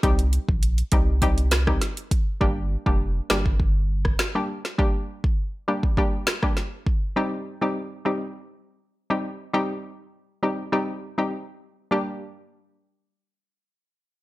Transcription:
<<
  \new Staff \with { instrumentName = "Synth pluck" } { \time 4/4 \key g \minor \tempo 4 = 101 <g c' ees' g'>4. <g c' ees' g'>8 <g c' ees' g'>8. <g c' ees' g'>16 r4 | <g bes d' g'>8. <g bes d' g'>8. <g bes d' g'>8 r4 r16 <g bes d' g'>16 r8 | <g bes d' g'>4. <g bes d' g'>8 <g bes d' g'>8. <g bes d' g'>16 r4 | <g c' ees' g'>8. <g c' ees' g'>8. <g c' ees' g'>8 r4 r16 <g c' ees' g'>16 r8 |
<g c' ees' g'>4. <g c' ees' g'>8 <g c' ees' g'>8. <g c' ees' g'>16 r4 | <g bes d' g'>1 | }
  \new Staff \with { instrumentName = "Sub bass" } { \clef bass \time 4/4 \key g \minor c,8. bes,,8. c,4. r4 | g,,8. f,,8. g,,4. r4 | r1 | r1 |
r1 | r1 | }
  \new DrumStaff \with { instrumentName = "Drums" } \drummode { \time 4/4 <hh bd>16 hh16 hh16 bd16 hh16 hh16 <hh bd>8 <hh bd>16 hh16 <hh ss sn>16 <bd ss>16 <hh sn>16 hh16 <hh bd>8 | bd8. bd16 r8 <ss sn>16 bd16 bd8. <bd ss>16 <ss sn>8. sn16 | bd8. bd16 r8. bd16 bd8 <ss sn>16 <bd ss>16 sn8 bd8 | r4 r4 r4 r4 |
r4 r4 r4 r4 | r4 r4 r4 r4 | }
>>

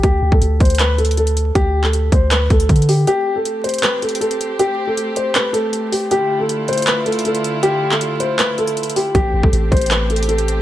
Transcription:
<<
  \new Staff \with { instrumentName = "Grand piano" } { \time 4/4 \key d \dorian \tempo 4 = 158 g'8. a'8. c''8 b'8 a'8 a'4 | g'8. a'8. c''8 b'8 a'4 g'8 | g'8. a'8. c''8 b'8 a'8 a'4 | g'8. a'8. c''8 b'8 a'4 g'8 |
g'8. a'8. c''8 b'8 a'8 a'4 | g'8. a'8. c''8 b'8 a'4 g'8 | g'8. a'8. c''8 b'8 a'8 a'4 | }
  \new Staff \with { instrumentName = "String section" } { \time 4/4 \key d \dorian << { r1 | r1 | <c' g'>1~ | <c' g'>1 |
<d e' f'>1~ | <d e' f'>1 | <c' g'>1 | } \\ { r1 | r1 | a1~ | a1~ |
a1~ | a1 | a1 | } >> }
  \new Staff \with { instrumentName = "808-style bass" } { \clef bass \time 4/4 \key d \dorian d,8 d,16 d,16 d,8 d,2~ d,8 | d,4. d,4 d,8 d4 | r1 | r1 |
r1 | r1 | a,,8 a,,16 a,,16 a,,8 a,,2~ a,,8 | }
  \new DrumStaff \with { instrumentName = "Drums" } \drummode { \time 4/4 <hh bd>8. bd16 hh8 <hh bd>32 hh32 hh32 hh32 \tuplet 3/2 { <hc hh>16 r16 r16 hh16 hh16 hh16 } hh16 hh16 hh8 | <hh bd>8. hc16 hh8 <hh bd>8 <hc hh>8 <hh bd>16 hh16 \tuplet 3/2 { <hh bd>16 hh16 hh16 hho16 r16 r16 } | hh4 hh8 hh32 hh32 hh32 hh32 \tuplet 3/2 { <hc hh>16 r16 r16 hh16 hh16 hh16 } hh16 hh16 hh8 | hh4 hh8 hh8 <hc hh>8 hh8 hh8 hho8 |
hh4 hh8 hh32 hh32 hh32 hh32 \tuplet 3/2 { <hc hh>16 r16 r16 hh16 hh16 hh16 } hh16 hh16 hh8 | hh8. hc16 hh8 hh8 <hc hh>8 hh16 hh16 \tuplet 3/2 { hh16 hh16 hh16 hho16 r16 r16 } | <hh bd>8. bd16 hh8 <hh bd>32 hh32 hh32 hh32 \tuplet 3/2 { <hc hh>16 r16 r16 hh16 hh16 hh16 } hh16 hh16 hh8 | }
>>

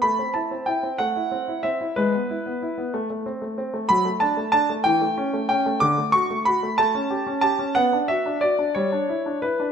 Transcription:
\new Staff \with { instrumentName = "Grand piano" } { \time 6/8 \key a \dorian \tempo 4. = 62 << { b''8 a''8 g''8 fis''4 e''8 | b'2~ b'8 r8 | \key d \major b''8 a''8 a''8 g''4 g''8 | d'''8 cis'''8 b''8 a''4 a''8 |
fis''8 e''8 d''8 cis''4 b'8 | } \\ { a16 c'16 e'16 c'16 e'16 c'16 a16 e'16 c'16 e'16 c'16 e'16 | gis16 b16 e'16 b16 e'16 b16 a16 a16 c'16 a16 c'16 a16 | fis16 a16 d'16 a16 d'16 a16 e16 a16 cis'16 a16 cis'16 a16 | d16 a16 fis'16 a16 fis'16 a16 a16 cis'16 g'16 cis'16 g'16 cis'16 |
b16 d'16 fis'16 d'16 fis'16 d'16 g16 d'16 e'16 d'16 e'16 d'16 | } >> }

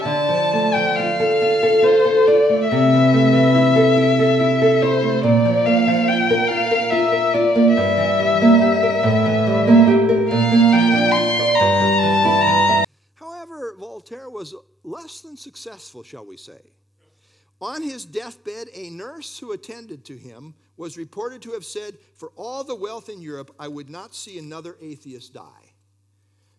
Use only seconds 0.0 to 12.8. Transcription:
<<
  \new Staff \with { instrumentName = "Violin" } { \time 6/8 \key d \minor \tempo 4. = 47 a''8. g''16 f''4 c''8 d''8 | e''2~ e''8 c''8 | d''8 f''8 g''8 f''8 e''8 d''8 | e''2~ e''8 r8 |
f''8 g''8 c'''8 bes''8 a''8 bes''8 | }
  \new Staff \with { instrumentName = "Nylon-string guitar" } { \time 6/8 \key d \minor d16 f16 a16 f16 f'16 a'16 f'16 a'16 f'16 a'16 f'16 a16 | c16 e16 a16 e16 e'16 a'16 e'16 a'16 e'16 a'16 e'16 a16 | bes,16 f16 bes16 f16 f'16 bes'16 f'16 bes'16 f'16 bes'16 f'16 bes16 | g,16 e16 g16 bes16 g'16 bes'16 a,16 e16 g16 bes16 g'16 bes'16 |
bes,16 bes16 f16 d'16 f'16 d''16 g,16 g16 e16 e'16 e16 e''16 | }
>>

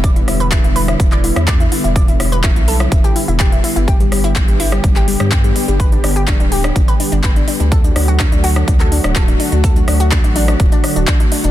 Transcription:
<<
  \new Staff \with { instrumentName = "Synth pluck" } { \time 4/4 \key e \minor \tempo 4 = 125 d''16 e'16 e'16 b'16 e'16 e'16 b'16 e'16 e'16 d''16 e'16 e'16 d''16 e'16 e'16 e'16 | d''16 e'16 e'16 b'16 e'16 e'16 a'16 e'16 e'16 g'16 e'16 e'16 g'16 e'16 e'16 e'16 | g'16 g16 g16 e'16 g16 g16 e'16 g16 g16 g'16 g16 g16 g'16 g16 g16 g16 | b'16 d'16 d'16 g'16 d'16 d'16 g'16 d'16 d'16 b'16 d'16 d'16 b'16 d'16 d'16 d'16 |
a'16 d'16 d'16 fis'16 d'16 d'16 fis'16 d'16 d'16 a'16 d'16 d'16 a'16 d'16 d'16 d'16 | a'16 d'16 d'16 fis'16 d'16 d'16 d'16 d'16 d'16 d'16 d'16 d'16 d'16 d'16 d'16 d'16 | }
  \new Staff \with { instrumentName = "Analog synth pad" } { \clef bass \time 4/4 \key e \minor <d g b e'>1~ | <d g b e'>1 | <d g b g'>1~ | <d g b g'>1 |
<d fis a fis'>1~ | <d fis a fis'>1 | }
  \new Staff \with { instrumentName = "Sub bass" } { \clef bass \time 4/4 \key e \minor e,,8 e,,8. e,,8. e,,8. e,8. r16 e,,16~ | e,,8 e,,8. b,,8. e,,16 r8 e,,8. r16 g,,16~ | g,,8 g,,8. g,,8. g,,8. g,8. r16 g,,16~ | g,,8 g,,8. d,,8. g,,16 r8 g,,8. r16 d,16~ |
d,8 d,8. d,8. d,8. d,,8. r16 d,16~ | d,8 d,8. a,,8. d,,16 r8 d,,16 r8. e,,16 | }
  \new DrumStaff \with { instrumentName = "Drums" } \drummode { \time 4/4 <hh bd>16 hh16 <hho ss>16 hh16 <hc hh bd>16 hh16 hho16 ss16 <hh bd>16 <hc hh>16 hho16 <hh ss>16 <hc hh bd>16 hh16 hho16 hh16 | <hh bd>16 hh16 <hho ss>16 hh16 <hc hh bd>16 hh16 hho16 ss16 <hh bd>16 hh16 hho16 hh16 <hc hh bd>16 hh16 hho16 hh16 | <hh bd>16 hh16 <hho ss>16 hh16 <hc hh bd>16 hh16 hho16 ss16 <hh bd>16 <hc hh>16 hho16 <hh ss>16 <hc hh bd>16 hh16 hho16 hh16 | <hh bd>16 hh16 <hho ss>16 hh16 <hc hh bd>16 hh16 hho16 <hh ss>16 <hh bd>16 hh16 hho16 hh16 <hc hh bd>16 hh16 hho16 hh16 |
<hh bd>16 hh16 <hho ss>16 hh16 <hc hh bd>16 hh16 hho16 ss16 <hh bd>16 <hc hh>16 hho16 <hh ss>16 <hc hh bd>16 hh16 hho16 hh16 | <hh bd>16 hh16 <hho ss>16 hh16 <hc hh bd>16 hh16 hho16 <hh ss>16 <hh bd>16 hh16 <hho ss>16 hh16 <hc hh bd>16 hh16 hho16 hh16 | }
>>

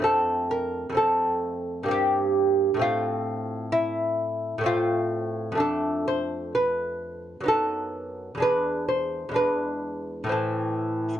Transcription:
<<
  \new Staff \with { instrumentName = "Lute" } { \time 3/4 \key f \major \tempo 4 = 64 a'8 bes'8 a'4 g'4 | f'4 e'4 f'4 | \key e \phrygian a'8 c''8 b'4 a'4 | b'8 c''8 b'4 a'4 | }
  \new Staff \with { instrumentName = "Lute" } { \time 3/4 \key f \major <f, a c'>4 <f, a c'>4 <g, bes c'>4 | <a, a c'>2 <a, a c'>4 | \key e \phrygian <f, a d'>2 <fis, b dis'>4 | <e, gis d'>4 <e, gis d'>4 <a, e c'>4 | }
>>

